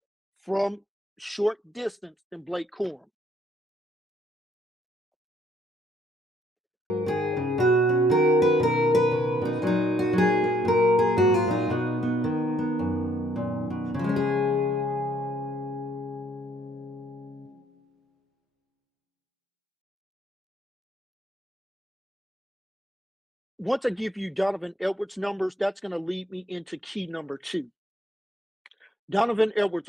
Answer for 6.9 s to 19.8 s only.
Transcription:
steel-string acoustic guitar
Already playing: G#2 F#3 A#4
7.06 D#3 G#4
7.37 C#3
7.58 B2 F#4
7.89 C#4
8.10 D#3 A#4
8.42 B4
8.60 B2 A#4
8.95 B4
9.11 C#3
9.42 B2 D#4
9.62 A#2 F#3 A#3
9.67 D#4
9.99 F#4
10.13 F#3
10.18 G#4
10.44 A#3
10.65 A#2 A#4
10.99 G#4
11.17 G#2 F#4
11.34 F4
11.47 A#2 D#4
11.70 B2 B3
12.03 B3
12.24 D#3
12.59 B3
12.79 F#2
13.36 A#2
13.70 B2
13.94 C#3
13.99 F3
14.04 G#3
14.09 C#4
14.16 G#4

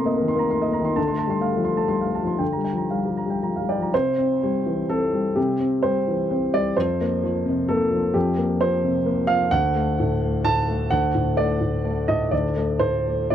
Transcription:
grand piano
Already playing: C3 A3 A#3 A#5 C6
0.05 A#3 D#5
0.17 A#4
0.21 D#3
0.28 C6
0.35 A#3 A#5
0.50 A3 C6
0.62 A#3 D#5
0.73 A#5
0.80 D#3
0.85 C6
0.96 D3 A5
1.08 C6
1.12 A3
1.18 A5
1.27 G3 C6
1.41 A3 F5
1.52 A4
1.57 F3
1.64 C6
1.72 A3
1.77 A5
1.88 G3 C6
2.01 F5
2.05 A3
2.15 A5
2.23 F3
2.27 C6
2.39 D3 G5
2.53 A#5
2.57 G3
2.64 G5
2.73 F3
2.78 A#5
2.91 G3 F5
3.04 F3 G4
3.17 A#5
3.26 G3 G5
3.43 F3 A#5
3.56 F5
3.61 G3
3.69 D5 G5
3.78 F3 A#5
3.94 C3 C5
4.18 C4
4.43 G3
4.66 E3
4.89 C4 A4
5.13 G3
5.36 C3 G4
5.60 C4
5.83 G3 C5
6.08 E3
6.31 C4
6.54 G3 D5
6.77 F2 C5
7.01 A#3
7.23 F3
7.46 C3
7.69 A#3 A4
7.91 F3
8.14 F2 G4
8.37 A#3
8.61 F3 C5
8.84 C3
9.05 A#3
9.27 F3 F5
9.51 D2 F#5
9.75 A3
10.00 A2
10.22 A3
10.45 A2 A5
10.68 A3
10.90 D2 F#5
11.15 A2
11.37 A3 D5
11.61 A2
11.84 A3
12.08 A2 D#5
12.31 D2 D5
12.56 A3
12.79 A2 C5
13.05 A3
13.30 D5

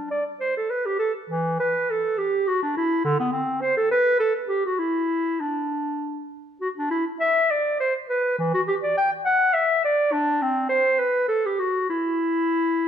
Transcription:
clarinet
0.11 D5
0.40 C5
0.57 A4
0.70 B4
0.86 G4
0.99 A4
1.30 E3
1.60 B4
1.90 A4
2.18 G4
2.47 F#4
2.63 D4
2.77 E4
3.05 D3
3.19 B3
3.32 C4
3.61 C5
3.77 A4
3.91 B4
4.20 A4
4.48 G4
4.65 F#4
4.79 E4
5.40 D4
6.61 F#4
6.78 D4
6.91 E4
7.20 E5
7.51 D5
7.80 C5
8.09 B4
8.38 E3
8.54 F#4
8.68 G4
8.83 D5
8.97 G5
9.25 F#5
9.53 E5
9.84 D5
10.12 D4
10.42 C4
10.69 C5
10.99 B4
11.28 A4
11.46 G4
11.59 F#4
11.89 E4

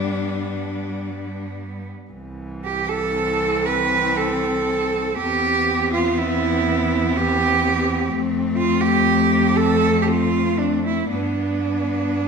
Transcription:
cello
Already playing: G2 G3 B3 D4
2.11 C2 E3
2.64 G4
2.89 A4
3.13 C4
3.65 B4
4.17 A4
5.16 E2 B3 C4 G4
5.93 F4
6.18 E4
7.17 G4
8.10 F2 A3
8.57 F4
8.81 G4
9.56 A4
10.02 G4
10.08 F4
10.59 D4
10.86 E4
11.11 G2 B3 D4

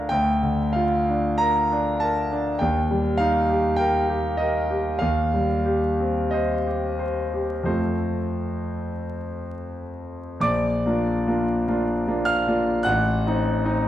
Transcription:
grand piano
Already playing: D4 F4 A#4 F5
0.09 D2 G5
0.43 D3
0.73 F4 F5
1.09 D4
1.38 A#4 A#5
1.72 D4
2.00 A#4 A5
2.32 D4
2.59 D#2 G5
2.91 G3
3.18 D#4 F5
3.50 G4
3.76 A#4 G5
4.09 G4
4.37 A#4 D#5
4.71 G4
4.99 D#2 F5
5.34 G3
5.66 G4
6.00 C4
6.31 C5 D#5
6.67 G4
6.99 C5
7.34 G4
7.63 F2 A3 C4 F4 C5
10.40 A#1 D5 D6
10.86 A#3 D4 F4
11.27 A#3 D4 F4
11.68 A#3 D4 F4
12.07 A#3 D4 F4
12.25 F5 F6
12.48 A#3 D4 F4
12.83 A1 F#5 F#6
13.26 C4 D#4
13.65 C4 D#4

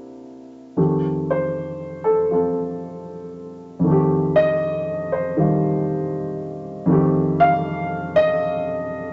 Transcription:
upright piano
Already playing: C3 A#3 D4 E4 E5
0.77 F2 D#3 A3 G4
1.30 C5
2.04 A4
2.31 F3 C4 A4
3.79 F2
3.84 D#3 A3
3.91 G4
4.36 D#5
5.12 C5
5.37 D#3 G3 F4
6.86 F2 D#3 A3
6.91 G4
7.40 F5
8.16 D#5

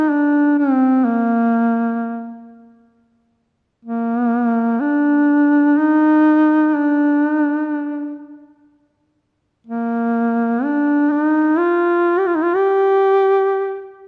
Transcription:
duduk
Already playing: D#4
0.10 D4
0.58 C4
1.05 A#3
3.85 A#3
4.80 D4
5.78 D#4
6.75 D4
9.67 A#3
10.63 D4
11.11 D#4
11.58 F4
12.19 G4
12.26 F4
12.35 D#4
12.43 F4
12.54 G4

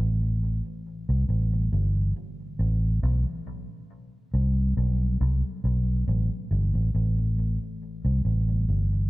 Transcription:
fingered electric bass
0.00 A1
1.09 C2
1.29 A1
1.73 G1
2.59 A1
3.03 B1
4.34 C2
4.77 B1
5.21 C2
5.64 B1
6.08 A1
6.51 G1
6.74 A1
6.95 A1
8.05 C2
8.25 A1
8.68 G1

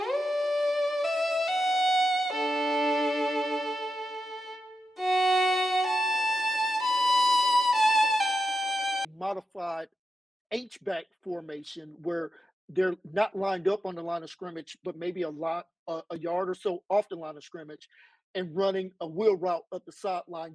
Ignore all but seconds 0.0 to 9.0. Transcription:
violin
Already playing: F#4
0.11 D5
1.04 E5
1.48 F#5
2.34 D4 A4
4.99 F#4 F#5
5.86 A5
6.82 B5
7.74 A5
8.20 G5

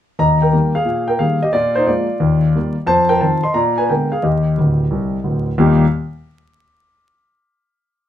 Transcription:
grand piano
0.19 D#2 D#5 A#5
0.42 A#4 G5
0.53 D#3 G3 A#3
0.75 G#4 F5
0.85 A#2
1.08 A#4 G5
1.19 D#3 G3 A#3 G#4 F5
1.43 G4 D#5
1.53 A#2 F4 D5
1.75 D#4 C5
1.86 F3 G#3 A#3 F4 D5
2.20 D#2
2.55 D#3 G3 A#3
2.87 F2 C5 A5
3.09 A#4 G5
3.21 D#3 F3 C4 C5 A5
3.43 D#5 C6
3.54 A#2 D5 A#5
3.78 B4 G#5
3.89 D3 G#3 B3 A#4 G5
4.12 G#4 F5
4.23 D#2 G4 D#5
4.57 D1 D2
4.91 C2
5.24 D1 D2
5.58 D#2 A#2 G3 A#3 D#4 G4

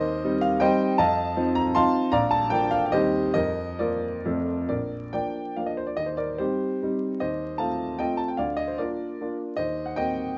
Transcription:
grand piano
Already playing: D#2 A#4 C5 D#5
0.24 G3 C4 D#4
0.41 F5
0.60 G3 C4 D#4 C5 D#5 G5
0.98 F2 D#5 F5 A5
1.36 F3 C4 D#4
1.55 A#5
1.75 F3 C4 D#4 F5 A5 C6
2.12 A#1 D5 F5 A#5
2.31 A5
2.50 F3 A#3 D4 G5
2.71 F5
2.86 F5
2.92 D#2 G3 C4 D#4 G4 C5 D#5
3.34 F2 A#4 D#5
3.79 F3 A#3 F4 A#4 D5
4.25 F2 F3 A3 C4
4.69 A#1 A#4 D5
5.13 F3 A#3 D4 D5 G5
5.56 F3 A#3 D4 F5
5.66 D#5
5.77 C5
5.87 D5
5.97 D#2 D#5
6.06 C5
6.17 A#4 D5
6.38 G3 C4 D#4 G4 C5
6.82 G3 C4 D#4
7.20 D#2 C5 D#5
7.58 A3 C4 F4 F5 A5
7.99 A3 C4 F4 D#5 G5
8.17 A5
8.28 G5
8.37 D2 D5 F5
8.57 D#5
8.68 C5
8.78 A#3 D4 F4 A#4 D5
9.21 A#3 D4 F4
9.57 D#2 C5 D#5
9.86 F#5
9.96 A#3 C4 F#4 D#5 G5

